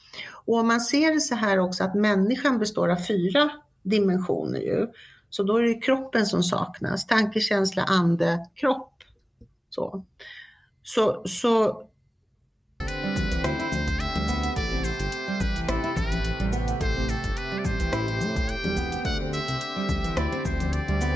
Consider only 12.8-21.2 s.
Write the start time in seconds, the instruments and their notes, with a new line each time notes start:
Already playing: analog synth pad D3 C4 G4
12.88 muted trumpet B4, closed hi-hat, shaker
13.04 nylon-string guitar G3
13.16 analog synth bass D2, kick, low conga, shaker
13.31 nylon-string guitar E3, closed hi-hat, udu, shaker
13.44 analog synth bass D2, nylon-string guitar E4, muted trumpet C5, cross-stick, closed hi-hat, shaker
13.59 nylon-string guitar E4, closed hi-hat
13.72 analog synth bass D2, low conga, shaker
13.87 kick, closed hi-hat, udu, shaker
14.00 muted trumpet E5, closed hi-hat, shaker
14.15 analog synth bass D2, nylon-string guitar G3, closed hi-hat, low conga
14.28 nylon-string guitar B3, udu, shaker
14.43 closed hi-hat, shaker
14.56 analog synth bass A1, analog synth pad C3 A3, nylon-string guitar A3, muted trumpet D5, kick, closed hi-hat, shaker
14.72 nylon-string guitar C4
14.84 muted trumpet C5, shaker
15.00 analog synth bass G1, closed hi-hat, shaker
15.12 closed hi-hat, shaker
15.28 nylon-string guitar G3
15.40 analog synth bass A1, muted trumpet B4, kick, low conga, shaker
15.56 nylon-string guitar E3, closed hi-hat, udu, shaker
15.62 muted trumpet B4
15.68 analog synth bass A1, nylon-string guitar E4, muted trumpet A4, cross-stick, closed hi-hat, shaker
15.84 nylon-string guitar E4, closed hi-hat
15.97 analog synth bass A1, muted trumpet B4, kick, low conga, shaker
16.12 closed hi-hat, low conga, shaker
16.25 closed hi-hat, shaker
16.40 analog synth bass A1, nylon-string guitar G3, closed hi-hat
16.53 nylon-string guitar B3, shaker
16.68 closed hi-hat, shaker
16.81 analog synth bass A1, nylon-string guitar A3, muted trumpet C5, kick, closed hi-hat, shaker
16.96 nylon-string guitar C4
17.09 muted trumpet A4, shaker
17.24 analog synth bass G1, kick, closed hi-hat, shaker
17.37 muted trumpet B4, closed hi-hat, shaker
17.52 nylon-string guitar G3
17.58 muted trumpet D5
17.65 analog synth bass A1, muted trumpet C5, kick, low conga, shaker
17.80 nylon-string guitar E3, closed hi-hat, udu, shaker
17.93 analog synth bass A1, nylon-string guitar E4, cross-stick, closed hi-hat, shaker
18.08 nylon-string guitar E4, closed hi-hat
18.21 analog synth bass A2, low conga, shaker
18.36 kick, closed hi-hat, udu, shaker
18.49 muted trumpet G5, closed hi-hat, shaker
18.64 analog synth bass E1, nylon-string guitar G3, closed hi-hat, low conga
18.77 nylon-string guitar B3, udu, shaker
18.92 closed hi-hat, shaker
19.04 analog synth bass D2, analog synth pad D3 C4, nylon-string guitar A3, muted trumpet F#5, kick, closed hi-hat, shaker
19.20 nylon-string guitar C4
19.33 muted trumpet E5, shaker
19.48 analog synth bass C2, closed hi-hat, shaker
19.61 closed hi-hat, shaker
19.76 nylon-string guitar G3
19.89 analog synth bass D2, kick, low conga, shaker
20.03 nylon-string guitar E3, closed hi-hat, udu, shaker
20.17 analog synth bass D2, nylon-string guitar E4, muted trumpet D5, cross-stick, closed hi-hat, shaker
20.32 nylon-string guitar C4, closed hi-hat
20.45 analog synth bass D2, muted trumpet C5, kick, low conga, shaker
20.60 closed hi-hat, low conga, shaker
20.73 muted trumpet D5, closed hi-hat, shaker
20.88 analog synth bass D2, nylon-string guitar G3, closed hi-hat
21.01 nylon-string guitar B3, shaker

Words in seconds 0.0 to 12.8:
Och om man ser det så här också att människan består av fyra dimensioner ju. Så då är det kroppen som saknas, tanke, känsla, ande, kropp. Så, så, så,